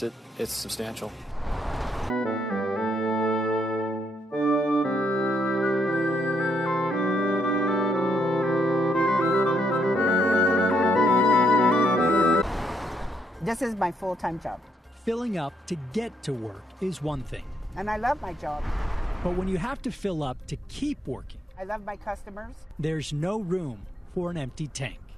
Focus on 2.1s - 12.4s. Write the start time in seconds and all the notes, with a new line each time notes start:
Already playing: B2 B3 B4
2.24 A2 A3 A4 A5
2.50 G2 G3 G4 G5
2.76 A2 A3 A4 A5
4.32 D3 D4 D5 D6
4.84 C3 G3 C4 G4 E6
5.10 E4
5.62 F#6
5.87 E3 E4 G6
6.13 C4
6.39 C4 A4
6.65 C6
6.91 B2 F#3 D4 G4 D6
7.17 G3
7.42 G3 D4 G4
7.68 A4
7.93 C3 F#3 E4 A4
8.18 E3
8.43 E3 E4 G4
8.94 C3 E3 E4 C5 C6
9.07 G3 G4 B4
9.19 E3 E4 C5 E6
9.32 G3 G4 B4
9.44 E3 E4 C5 D6
9.57 G3 G4 B4
9.70 E3 E4 C5 E6
9.82 G3 G4 B4
9.95 F#2 A3 C4 F#4 F#6
10.07 F#3 A3 A4
10.20 A3 C4 F#4
10.32 F#3 A3 A4
10.45 A3 C4 F#4
10.58 F#3 A3 A4
10.70 A3 C4 F#4 A5
10.83 F#3 A3 A4
10.95 B2 A3 D4 B4 B5
11.08 F#3 B3 A4
11.21 A3 D4 B4
11.33 F#3 B3 A4
11.46 A3 D4 B4
11.58 F#3 B3 A4
11.71 A3 D4 B4 D6
11.84 F#3 B3 A4
11.96 E2 E3 B3 G4 E6
12.09 G3 E4 B4
12.23 E3 B3 G4
12.35 G3 E4 B4